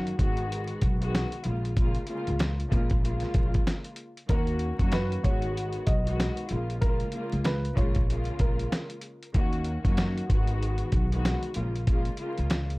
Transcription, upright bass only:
0.19 0.70 G#1 medium
0.82 1.23 B1 medium
1.45 1.96 A#1 loud
2.28 2.63 C#2 loud
2.72 3.23 A#1 loud
3.35 3.60 A#1 loud
4.29 4.70 D#2 loud
4.79 5.15 F#2 medium
5.24 5.75 G#1 medium
5.87 6.28 B1 loud
6.51 7.01 A#1 loud
7.33 7.68 C#2 loud
7.77 8.28 A#1 loud
8.40 8.65 A#1 loud
9.35 9.76 D#2 loud
9.85 10.20 F#2 medium
10.30 10.80 G#1 medium
10.93 11.33 B1 loud
11.56 12.07 A#1 loud
12.38 12.74 C#2 loud

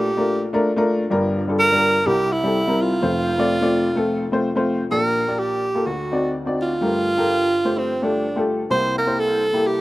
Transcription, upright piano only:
0.00 1.09 A#1 medium
0.00 1.09 A#2 medium
0.17 0.44 A3 medium
0.17 0.44 D4 medium
0.17 0.45 F4 medium
0.17 0.45 A#4 medium
0.53 0.69 A3 medium
0.53 0.70 D4 medium
0.53 0.70 F4 medium
0.53 0.70 A#4 loud
0.76 1.02 A3 medium
0.76 1.02 D4 medium
0.76 1.02 F4 medium
0.76 1.02 A#4 loud
1.10 2.03 G1 medium
1.10 2.03 G2 medium
1.10 1.38 G3 medium
1.10 1.39 D4 medium
1.10 1.39 F4 medium
1.10 1.39 A#4 loud
1.48 1.64 G3 medium
1.48 1.64 D4 medium
1.48 1.64 F4 medium
1.48 1.65 A4 medium
1.72 1.97 G3 medium
1.72 1.97 D4 medium
1.72 1.97 F4 medium
1.72 1.97 A#4 medium
2.06 2.98 C2 medium
2.06 2.98 C3 medium
2.06 2.34 G3 medium
2.06 2.34 C4 medium
2.06 2.34 E4 medium
2.06 2.34 A#4 medium
2.43 2.59 G3 medium
2.43 2.59 C4 medium
2.43 2.60 E4 medium
2.43 2.60 A4 medium
2.67 2.92 G3 medium
2.67 2.92 C4 medium
2.67 2.92 E4 medium
2.67 2.92 A#4 medium
3.01 4.88 F1 medium
3.01 4.87 F2 medium
3.01 3.29 A3 medium
3.01 3.29 C4 medium
3.01 3.29 F4 medium
3.01 3.29 C5 medium
3.38 3.54 A3 medium
3.38 3.54 C4 medium
3.38 3.54 F4 medium
3.38 3.55 D5 loud
3.61 3.86 A3 medium
3.61 3.86 C4 medium
3.61 3.87 F4 medium
3.61 3.87 D5 medium
3.95 4.23 A3 medium
3.95 4.23 C4 medium
3.95 4.23 F4 medium
3.95 4.24 A4 medium
4.32 4.48 A3 medium
4.32 4.48 C4 medium
4.32 4.48 F4 medium
4.32 4.49 C5 medium
4.55 4.80 A3 medium
4.55 4.81 C4 medium
4.55 4.81 F4 medium
4.55 4.81 C5 medium
4.90 5.82 A#1 medium
4.90 5.82 A#2 medium
4.90 5.18 A#3 medium
4.90 5.18 F4 medium
4.90 5.18 G4 medium
4.90 5.18 D5 medium
5.27 5.61 A#3 medium
5.27 5.61 F4 medium
5.27 5.61 G4 medium
5.27 5.62 D5 medium
5.75 5.86 A#3 medium
5.75 5.86 F4 medium
5.75 5.86 G4 medium
5.75 5.86 A4 medium
5.86 6.77 D2 medium
5.86 6.77 D3 medium
6.12 6.34 C4 medium
6.12 6.34 D#4 medium
6.12 6.34 F#4 medium
6.12 6.34 D5 medium
6.45 6.70 C4 medium
6.45 6.70 D#4 medium
6.45 6.71 F#4 medium
6.45 6.71 D5 medium
6.81 8.67 G1 medium
6.81 8.67 G2 medium
6.81 7.08 A3 medium
6.81 7.08 F4 medium
6.81 7.08 G4 medium
6.81 7.09 A#4 medium
7.17 7.51 F4 medium
7.17 7.51 G4 medium
7.17 7.51 A4 medium
7.17 7.51 A#4 medium
7.64 7.89 A3 medium
7.64 7.89 F4 medium
7.64 7.90 G4 medium
7.64 7.90 C5 medium
8.02 8.23 A3 medium
8.02 8.24 F4 medium
8.02 8.24 G4 medium
8.02 8.24 A4 medium
8.36 8.60 A3 medium
8.36 8.60 F4 medium
8.36 8.60 G4 medium
8.36 8.61 A4 medium
8.70 9.80 C2 medium
8.70 9.80 C3 medium
8.70 8.97 A#3 medium
8.70 8.97 E4 medium
8.70 8.97 G4 medium
8.70 8.98 C5 medium
9.06 9.40 A#3 medium
9.06 9.40 E4 medium
9.06 9.40 G4 medium
9.06 9.41 C5 medium
9.53 9.78 A#3 medium
9.53 9.78 E4 medium
9.53 9.78 G4 medium
9.53 9.79 A4 medium

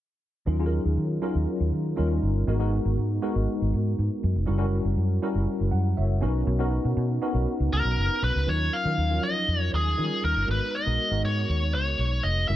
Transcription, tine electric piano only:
0.46 0.56 F#3 medium
0.46 0.56 C#4 medium
0.46 0.56 D#4 medium
0.46 0.56 F4 medium
0.46 0.56 A#4 medium
0.59 1.05 F#3 medium
0.59 1.06 C#4 medium
0.59 1.06 D#4 medium
0.59 1.06 F4 medium
0.59 0.66 G#4 medium
0.66 1.09 A#4 medium
1.22 1.96 F#3 medium
1.22 1.95 C#4 medium
1.22 1.96 D#4 medium
1.22 1.96 F4 medium
1.22 1.96 A#4 loud
1.96 2.36 G3 medium
1.96 2.37 C#4 medium
1.96 2.37 D#4 medium
1.96 2.37 F4 medium
1.96 2.37 A#4 medium
2.47 2.56 G#3 medium
2.47 2.56 B3 medium
2.47 2.57 D#4 medium
2.47 2.57 F#4 medium
2.47 2.57 A#4 medium
2.59 3.06 G#3 medium
2.59 3.06 B3 medium
2.59 3.06 D#4 medium
2.59 3.06 F#4 medium
2.59 3.06 A#4 medium
3.22 3.96 G#3 medium
3.22 3.96 B3 medium
3.22 3.96 D#4 medium
3.22 3.96 F#4 medium
3.22 3.97 A#4 medium
4.46 4.56 G3 medium
4.46 4.56 C#4 medium
4.46 4.56 E4 medium
4.46 4.56 F#4 medium
4.46 4.56 A#4 medium
4.58 5.05 G3 medium
4.58 5.05 C#4 medium
4.58 5.05 E4 medium
4.58 5.05 F#4 medium
4.58 5.06 A#4 medium
5.22 5.96 G3 medium
5.22 5.96 C#4 medium
5.22 5.97 E4 medium
5.22 5.97 F#4 medium
5.22 5.97 A#4 medium
5.71 5.96 F#5 medium
5.97 6.45 C#5 medium
5.97 6.45 E5 medium
6.21 6.52 B3 medium
6.21 6.52 C#4 medium
6.21 6.52 D#4 medium
6.21 6.52 F#4 medium
6.21 6.53 A#4 medium
6.59 7.06 B3 medium
6.59 7.06 C#4 medium
6.59 7.06 D#4 medium
6.59 7.06 F#4 medium
6.59 7.06 A#4 medium
7.22 7.96 B3 medium
7.22 7.96 C#4 medium
7.22 7.96 D#4 medium
7.22 7.96 F#4 medium
7.22 7.97 A#4 medium
8.46 8.75 F#3 medium
8.46 8.75 C#4 medium
8.46 8.75 D#4 medium
8.46 8.75 F4 medium
8.46 8.76 A#4 medium
8.85 9.04 F#3 medium
8.85 9.04 C#4 medium
8.85 9.04 D#4 medium
8.85 9.04 F4 medium
8.85 9.04 A#4 medium
9.10 9.16 F3 soft
9.10 9.84 C#4 medium
9.10 9.85 D#4 medium
9.10 9.85 F4 medium
9.10 9.85 A#4 medium
9.16 9.87 F#3 medium
9.97 10.03 F3 medium
9.97 10.38 C#4 medium
9.97 10.38 D#4 medium
9.97 10.38 F4 medium
9.97 10.38 A#4 medium
10.03 10.41 G3 medium
10.47 10.75 G#3 medium
10.47 10.75 B3 medium
10.47 10.76 D#4 medium
10.47 10.76 F#4 medium
10.47 10.76 A#4 medium
10.86 11.04 G#3 medium
10.86 11.04 B3 medium
10.86 11.05 D#4 medium
10.86 11.05 F#4 medium
10.86 11.05 A#4 medium
11.11 11.85 G#3 medium
11.11 11.85 B3 medium
11.11 11.85 D#4 medium
11.11 11.86 F#4 medium
11.11 11.85 A#4 medium
12.48 12.55 G3 medium
12.48 12.55 C#4 medium
12.48 12.55 E4 medium
12.48 12.55 F#4 medium
12.48 12.55 A#4 medium

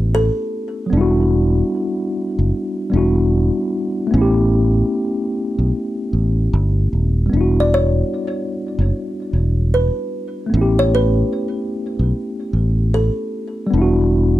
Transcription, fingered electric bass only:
0.00 0.29 A1 medium
0.93 1.61 E1 medium
2.39 2.51 F#1 medium
2.93 3.49 E1 medium
4.14 4.82 A1 loud
5.59 5.71 B1 medium
6.13 6.47 A1 medium
6.53 6.87 G1 loud
6.93 7.27 D#1 medium
7.33 8.02 E1 medium
8.79 8.91 F#1 medium
9.33 9.89 E1 medium
10.54 11.22 A1 loud
11.99 12.11 B1 medium
12.53 13.09 A1 medium
13.73 14.40 E1 medium

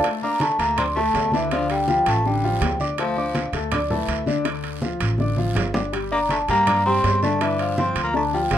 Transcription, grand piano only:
0.04 0.19 A3 medium
0.04 0.19 A4 medium
0.04 0.20 A5 medium
0.23 0.53 D4 medium
0.23 0.53 D5 medium
0.23 0.54 D6 medium
0.60 0.75 A3 medium
0.60 0.75 A4 medium
0.60 0.75 A5 medium
0.78 0.93 D4 medium
0.78 0.93 D5 medium
0.78 0.93 D6 medium
0.97 1.27 A3 medium
0.97 1.27 A4 medium
0.97 1.27 A5 medium
1.33 1.48 D3 medium
1.33 1.48 D4 medium
1.33 1.49 D5 medium
1.52 1.82 D3 medium
1.52 1.82 D4 medium
1.52 1.82 D5 medium
1.88 2.18 F3 medium
1.88 2.18 F4 medium
1.88 2.19 F5 medium
2.25 2.40 D3 medium
2.25 2.40 D4 medium
2.25 2.41 D5 medium
2.44 2.74 F3 medium
2.44 2.74 F4 medium
2.44 2.74 F5 medium
2.80 2.95 D4 medium
2.80 2.95 D5 medium
2.80 2.96 D6 medium
2.99 3.14 A3 medium
2.99 3.14 A4 medium
2.99 3.14 A5 medium
3.17 3.47 D4 medium
3.17 3.47 D5 medium
3.17 3.48 D6 medium
3.54 3.69 A3 medium
3.54 3.69 A4 medium
3.54 3.69 A5 medium
3.72 3.87 D4 medium
3.72 3.87 D5 medium
3.72 3.87 D6 medium
3.90 4.21 A3 medium
3.90 4.21 A4 medium
3.90 4.21 A5 medium
4.27 4.42 D3 medium
4.27 4.42 D4 medium
4.27 4.43 D5 medium
4.45 4.75 D3 medium
4.45 4.76 D4 medium
4.45 4.76 D5 medium
4.83 5.13 F3 medium
4.83 5.13 F4 medium
4.83 5.13 F5 medium
5.20 5.35 D3 medium
5.20 5.35 D4 medium
5.20 5.35 D5 medium
5.38 5.68 F3 medium
5.38 5.68 F4 medium
5.38 5.68 F5 medium
5.74 5.89 D4 medium
5.74 5.89 D5 medium
5.74 5.90 D6 medium
5.92 6.08 G3 medium
5.92 6.08 G4 medium
5.92 6.08 G5 medium
6.12 6.42 D4 medium
6.12 6.42 D5 medium
6.12 6.42 D6 medium
6.49 6.64 G3 medium
6.49 6.64 G4 medium
6.49 6.64 G5 medium
6.67 6.82 D4 medium
6.67 6.82 D5 medium
6.67 6.82 D6 medium
6.86 7.16 G3 medium
6.86 7.16 G4 medium
6.86 7.17 G5 medium
7.23 7.38 D3 medium
7.23 7.38 D4 medium
7.23 7.38 D5 medium
7.41 7.71 D3 medium
7.41 7.71 D4 medium
7.41 7.71 D5 medium
7.78 8.08 F3 medium
7.78 8.08 F4 medium
7.78 8.08 F5 medium
8.14 8.29 D3 medium
8.14 8.29 D4 medium
8.14 8.30 D5 medium
8.33 8.58 F3 medium
8.33 8.58 F4 medium
8.33 8.58 F5 medium

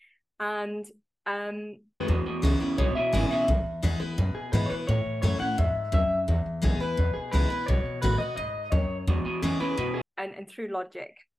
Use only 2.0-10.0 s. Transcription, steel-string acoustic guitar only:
2.08 2.75 E2 medium
2.42 2.60 E3 medium
2.42 2.60 G#3 loud
2.42 2.60 B3 medium
2.42 2.59 E4 loud
2.60 2.79 B3 soft
2.60 2.77 E4 medium
2.78 3.45 B2 loud
3.12 3.30 E3 medium
3.12 3.30 G#3 medium
3.12 3.30 B3 medium
3.12 3.29 E4 loud
3.31 3.49 B3 medium
3.31 3.48 E4 medium
3.48 4.15 E2 medium
3.82 4.00 E3 medium
3.82 4.00 G#3 medium
3.82 4.01 B3 loud
3.82 3.98 E4 medium
4.00 4.18 B3 medium
4.00 4.17 E4 medium
4.18 4.85 B2 medium
4.53 4.70 E3 medium
4.53 4.70 G#3 medium
4.53 4.70 B3 medium
4.53 4.69 E4 medium
4.70 4.88 B3 soft
4.70 4.87 E4 medium
4.89 5.55 A2 medium
5.22 5.40 E3 medium
5.22 5.40 A3 medium
5.22 5.40 C#4 medium
5.22 5.38 E4 medium
5.39 5.58 C#4 medium
5.39 5.57 E4 medium
5.58 5.91 G#2 medium
5.92 6.26 F#2 medium
6.28 6.94 E2 medium
6.62 6.79 E3 medium
6.62 6.80 G#3 medium
6.62 6.80 B3 loud
6.62 6.79 E4 medium
6.80 6.98 B3 medium
6.80 6.97 E4 medium
6.97 7.64 B2 medium
7.33 7.50 E3 medium
7.33 7.50 G#3 medium
7.33 7.50 B3 medium
7.33 7.49 E4 medium
7.50 7.68 B3 medium
7.50 7.67 E4 medium
7.68 8.35 B2 medium
8.02 8.19 D#3 loud
8.02 8.20 A3 loud
8.02 8.20 B3 medium
8.02 8.19 F#4 medium
8.20 8.38 B3 medium
8.20 8.37 F#4 medium
8.37 8.71 G#2 medium
8.72 9.06 F#2 medium
9.07 9.74 E2 medium
9.42 9.59 E3 loud
9.42 9.60 G#3 medium
9.42 9.60 B3 loud
9.42 9.59 E4 medium
9.60 9.78 B3 soft
9.60 9.77 E4 medium
9.77 10.02 B2 medium

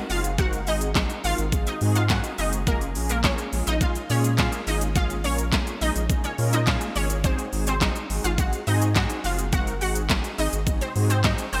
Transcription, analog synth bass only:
0.10 0.68 F#1 loud
0.67 1.06 G#1 medium
1.24 1.34 G#1 loud
1.38 1.68 G#1 medium
1.81 2.20 G#2 medium
2.38 2.97 F#1 loud
2.96 3.35 A#1 medium
3.53 3.62 A#1 loud
3.67 3.96 A#1 medium
4.10 4.49 A#2 loud
4.67 5.26 G#1 loud
5.24 5.63 A#1 loud
5.81 5.91 A#1 loud
5.96 6.25 A#1 medium
6.38 6.78 A#2 medium
6.96 7.35 G#1 loud
7.53 7.92 G#1 medium
8.10 8.20 G#1 loud
8.24 8.53 G#1 medium
8.67 9.06 G#2 medium
9.24 9.83 F#1 loud
9.81 10.20 G#1 medium
10.38 10.48 G#1 medium
10.53 10.82 G#1 medium
10.96 11.35 G#2 medium
11.53 11.60 F#1 loud

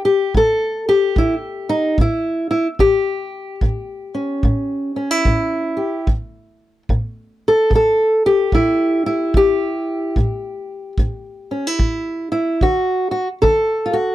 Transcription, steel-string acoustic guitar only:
0.00 0.28 A2 medium
0.05 0.35 G4 medium
0.35 1.10 A2 medium
0.35 0.87 A4 loud
0.89 1.99 G4 medium
1.16 1.92 A2 medium
1.16 1.34 E4 medium
1.69 1.99 D#4 medium
1.98 2.74 A2 medium
1.98 2.49 E4 medium
2.51 2.67 E4 medium
2.79 3.55 A2 medium
2.79 5.76 G4 medium
3.62 4.37 A2 medium
4.14 4.96 C#4 soft
4.44 5.19 A2 medium
4.96 5.11 C#4 soft
5.11 6.07 E4 soft
5.26 6.01 A2 medium
5.77 6.10 G4 soft
6.07 6.82 A2 medium
6.90 7.65 A2 medium
7.48 7.73 A4 medium
7.70 8.46 A2 medium
7.75 8.24 A4 medium
8.26 9.36 G4 medium
8.53 9.28 A2 medium
8.53 9.05 E4 loud
9.06 10.17 E4 medium
9.34 10.10 A2 medium
9.34 12.62 G4 loud
10.17 10.92 A2 medium
10.99 11.74 A2 medium
11.51 11.67 C#4 soft
11.67 12.31 E4 soft
11.79 12.55 A2 medium
12.32 12.62 E4 medium
12.62 13.38 D3 medium
12.62 13.10 F#4 medium
13.11 13.27 F#4 medium
13.42 14.15 D3 medium
13.42 13.93 A4 medium
13.86 13.95 F4 medium
13.93 14.15 F#4 medium

